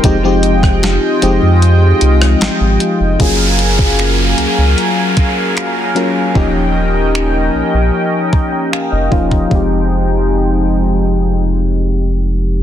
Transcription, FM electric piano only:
\new Staff \with { instrumentName = "FM electric piano" } { \time 4/4 \key f \minor \tempo 4 = 76 << { r1 | r1 | r2 r8 bes''16 g''16 f''16 ees''8. | r1 | } \\ { <f aes c' ees' g'>16 <f aes c' ees' g'>8. r8 <f aes c' ees' g'>4~ <f aes c' ees' g'>16 r4 r16 | <ges bes des' f' aes'>4~ <ges bes des' f' aes'>16 r2 r16 <ges bes des' f' bes'>16 r16 | <f bes des' ees' g'>4~ <f bes des' ees' g'>16 r2 r16 <f bes des' ees' f'>16 r16 | <f aes c' ees' g'>1 | } >> }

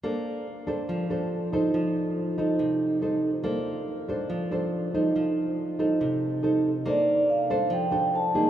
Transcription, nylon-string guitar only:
\new Staff \with { instrumentName = "Nylon-string guitar" } { \time 4/4 \key bes \major \tempo 4 = 141 << { <d' a' c''>4 r8 <d' a' c''>4 <d' a' c''>4 <ees' a' c''>8~ | <ees' a' c''>4. <ees' a' c''>4. <ees' a' c''>8 r8 | <d' a' c''>4 r8 <d' a' c''>4 <d' a' c''>4 <ees' a' c''>8~ | <ees' a' c''>4. <ees' a' c''>4. <ees' a' c''>8 r8 |
<d' a' c''>4. <d' a' c''>4 <d' a' c''>4 <bes ees' aes'>8 | } \\ { bes2 f2 | f2 c2 | bes2 f2 | f2 c2 |
bes2 f2 | } >> }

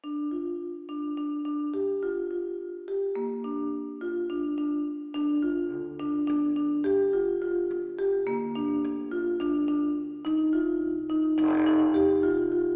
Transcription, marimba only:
\new Staff \with { instrumentName = "Marimba" } { \time 9/8 \key g \minor \tempo 4. = 71 d'8 f'4 d'8 d'8 d'8 g'8 f'8 f'8~ | f'8 g'8 bes8 d'4 f'8 d'8 d'4 | d'8 f'4 d'8 d'8 d'8 g'8 f'8 f'8~ | f'8 g'8 bes8 d'4 f'8 d'8 d'4 |
ees'8 f'4 ees'8 ees'8 ees'8 g'8 f'8 f'8 | }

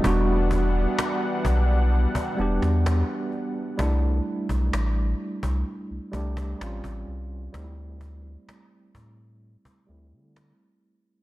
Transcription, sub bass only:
\new Staff \with { instrumentName = "Sub bass" } { \clef bass \time 4/4 \key e \minor \tempo 4 = 64 e,,4 r8 b,,8. r16 e,,16 e,8 r8. | c,8 r16 b,,16 a,,8 r16 c,16 r16 c,16 c,8 a,,16 a,,16 bis,,8 | d,4 r8 a,8. r16 d,16 d8 r8. | }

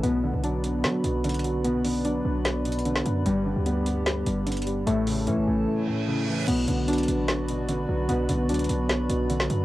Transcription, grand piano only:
\new Staff \with { instrumentName = "Grand piano" } { \clef bass \time 4/4 \key b \minor \tempo 4 = 149 b,8 d8 fis8 b4 b,8 d8 fis8 | b,8 d8 fis8 b4 b,8 d8 fis8 | g,8 d8 g8 b4 g,8 d8 g8 | a,8 cis8 e8 a4 a,8 cis8 e8 |
b,8 d8 fis8 b4 b,8 d8 fis8 | b,8 d8 fis8 b4 b,8 d8 fis8 | }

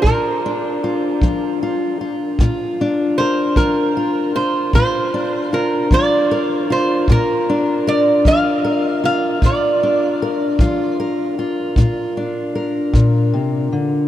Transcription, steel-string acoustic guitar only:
\new Staff \with { instrumentName = "Steel-string acoustic guitar" } { \time 12/8 \key bes \major \tempo 4. = 51 << { f'8 d'8 f'8 f'8 f'8 f'8 f'8 d'8 bes'8 f'8 f'8 f'8 | f'8 d'8 f'8 f'8 bes'8 f'8 f'8 d'8 bes'8 f'8 bes'8 f'8 | f'8 d'8 bes'8 f'8 bes'8 f'8 f'8 d'8 bes'2 | } \\ { bes,4 r8 f4 r8 bes,4 r8 f4 r8 | bes,4 r8 f4 r8 bes,4 r8 f4 r8 | bes,4 r8 f4 r8 bes,4 r8 bes,8 c8 d8 | } >> }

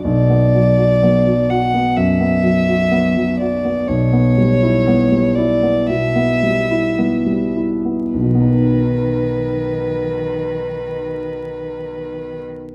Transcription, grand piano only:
\new Staff \with { instrumentName = "Grand piano" } { \time 4/4 \key e \dorian \tempo 4 = 57 b,,16 b16 fis16 fis'16 b16 fis16 fis'16 b16 fis,16 b16 fis16 fis'16 b16 fis16 fis'16 b16 | b,,16 b16 g16 e'16 b16 g16 e'16 b16 b,16 b16 g16 e'16 b16 g16 e'16 b16 | <b,, b, fis b dis' b'>1 | }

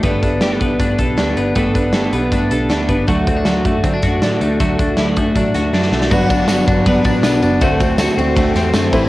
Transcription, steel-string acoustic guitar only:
\new Staff \with { instrumentName = "Steel-string acoustic guitar" } { \time 4/4 \key g \major \tempo 4 = 158 <g a d' g' b'>8 <d' g' b'>8 <g a d' g' b'>8 <d' g' b'>8 <a d' g' b'>8 <d' g' b'>8 <g a d' g' b'>8 <d' g' b'>8 | <g a d' g' b'>8 <d' g' b'>8 <g a d' g' b'>8 <d' g' b'>8 <a d' g' b'>8 <d' g' b'>8 <g a d' g' b'>8 <d' g' b'>8 | <d fis a d' fis'>8 <a d' fis'>8 <d fis a d' fis'>8 <a d' fis'>8 <fis a d' fis'>8 <a d' fis'>8 <d fis a d' fis'>8 <a d' fis'>8 | <d fis a d' fis'>8 <a d' fis'>8 <d fis a d' fis'>8 <a d' fis'>8 <fis a d' fis'>8 <a d' fis'>8 <d fis a d' fis'>8 <a d' fis'>8 |
<g b d' fis'>8 <b d' fis'>8 <g b d' fis'>8 <b d' fis'>8 <g b d' fis'>8 <b d' fis'>8 <g b d' fis'>8 <b d' fis'>8 | <d a c' fis'>8 <a c' fis'>8 <d a c' fis'>8 <a c' fis'>8 <d a c' fis'>8 <a c' fis'>8 <d a c' fis'>8 <g c' e'>8 | }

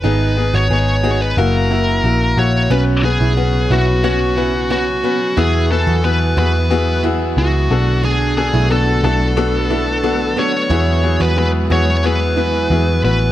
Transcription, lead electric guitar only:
\new Staff \with { instrumentName = "Lead electric guitar" } { \time 4/4 \key fis \dorian \tempo 4 = 90 b'8. cis''4 b'16 ais'4. cis''8 | \key b \dorian b'8 gis'4 fis'8 fis'4 fis'4 | gis'8 a'8 b'8 b'4 r8 fis'4 | gis'8 gis'8 a'8 a'2 cis''8~ |
cis''8. b'16 b'8 cis''8 b'4. b'8 | }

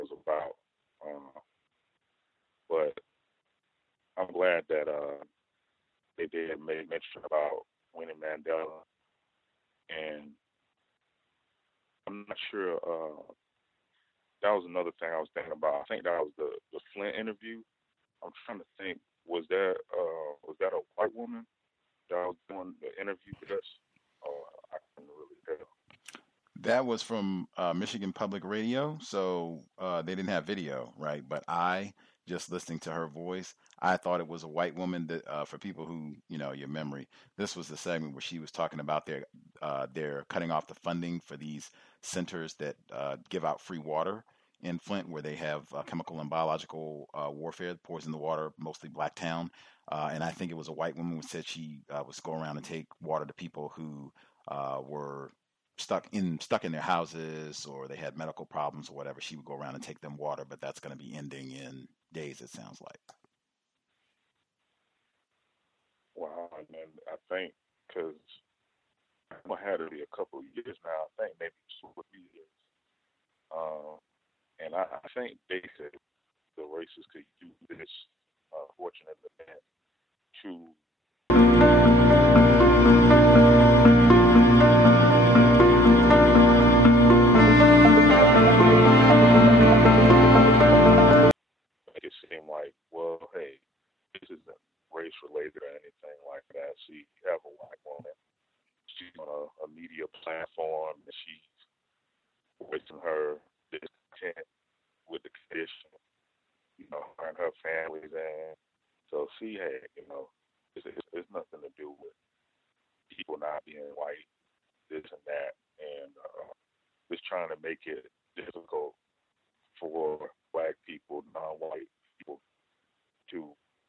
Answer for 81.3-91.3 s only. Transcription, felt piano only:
\new Staff \with { instrumentName = "Felt piano" } { \time 4/4 \key bes \major \tempo 4 = 120 bes8 d'8 bes8 d'8 bes8 f'8 bes8 d'8 | bes8 d'8 bes8 f'8 bes8 d'8 bes8 d'8 | bes8 f'8 bes8 d'8 bes8 d'8 bes8 f'8 | a8 d'8 a8 d'8 a8 f'8 a8 d'8 |
a8 d'8 a8 f'8 a8 d'8 a8 d'8 | }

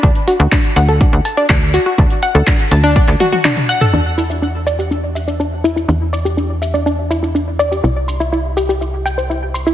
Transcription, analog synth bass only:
\new Staff \with { instrumentName = "Analog synth bass" } { \clef bass \time 4/4 \key e \minor \tempo 4 = 123 d,16 r8 d,16 r8 d,8 r16 d,16 r8 d,8 r8 | d,16 r8 d,16 r8 d,8 r16 d,16 r4. | e,1 | e,1 |
c,1 | }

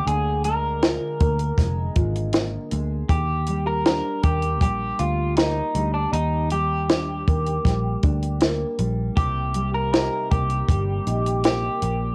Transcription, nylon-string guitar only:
\new Staff \with { instrumentName = "Nylon-string guitar" } { \time 4/4 \key ees \major \tempo 4 = 79 d8 aes8 f'8 bes8 aes8 f'8 bes8 aes8 | r8 g8 d'8 bes8 g4 bes8 g8~ | g8 g8 d'8 bes8 g8 d'8 bes8 g8 | c8 g8 ees'8 bes8 g8 ees'8 bes8 bes,8 | }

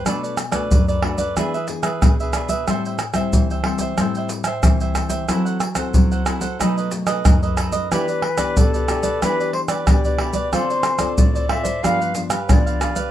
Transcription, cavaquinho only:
\new Staff \with { instrumentName = "Cavaquinho" } { \time 4/4 \key e \phrygian \tempo 4 = 92 <d' a' b' d''>16 <a' b' d''>16 r16 <a' b' d''>8 <a' b' d''>16 <d' a' b' d''>16 <a' b' d''>16 <d' gis' b' e''>16 <gis' b' e''>16 r16 <gis' b' e''>8 <gis' b' e''>16 <d' gis' b' e''>16 <gis' b' e''>16 | <a' c'' e'' g''>16 <c'' e'' g''>16 r16 <c'' e'' g''>8 <c'' e'' g''>16 <a' c'' e'' g''>16 <c'' e'' g''>16 <a' c'' e'' g''>16 <c'' e'' g''>16 r16 <c'' e'' g''>8 <c'' e'' g''>16 <a' c'' e'' g''>16 <c'' e'' g''>16 | <e' a' c'' fis''>16 <a' c'' fis''>16 r16 <a' c'' fis''>8 <a' c'' fis''>16 <e' a' c'' fis''>16 <a' c'' fis''>16 <dis' a' b' dis''>16 <a' b' dis''>16 r16 <a' b' dis''>8 <a' b' dis''>16 <dis' a' b' dis''>16 <a' b' dis''>16 | <e' g' b' d''>16 <g' b' d''>16 r16 <g' b' d''>8 <g' b' d''>16 <e' g' b' d''>16 <g' b' d''>16 <e' g' b' d''>16 <g' b' d''>16 r16 <g' b' d''>8 <g' b' d''>16 <e' g' b' d''>16 <g' b' d''>16 |
<f' a' c'' d''>16 <a' c'' d''>16 r16 <a' c'' d''>8 <a' c'' d''>16 <f' a' c'' d''>16 <a' c'' d''>16 <d' g' b' f''>16 <g' b' f''>16 r16 <g' b' f''>8 <g' b' f''>16 <d' g' b' f''>16 <g' b' f''>16 | }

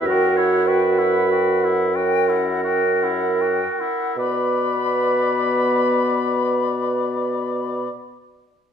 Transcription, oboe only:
\new Staff \with { instrumentName = "Oboe" } { \time 6/8 \key b \minor \tempo 4. = 26 fis'16 e'16 fis'16 e'16 fis'16 e'16 fis'16 e'16 fis'16 e'16 fis'16 e'16 | d''2. | }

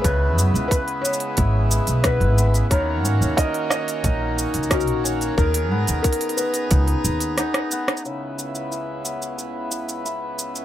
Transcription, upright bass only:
\new Staff \with { instrumentName = "Upright bass" } { \clef bass \time 4/4 \key cis \dorian \tempo 4 = 90 cis,8 fis,16 cis,16 r4 gis,,8 r16 b,,8 gis,,8 r16 | dis,8 gis,16 dis,16 r4 ais,,8 r16 cis,8 ais,,8 r16 | dis,8 gis,16 dis,16 r4 cis,16 r16 dis,8 r4 | r1 | }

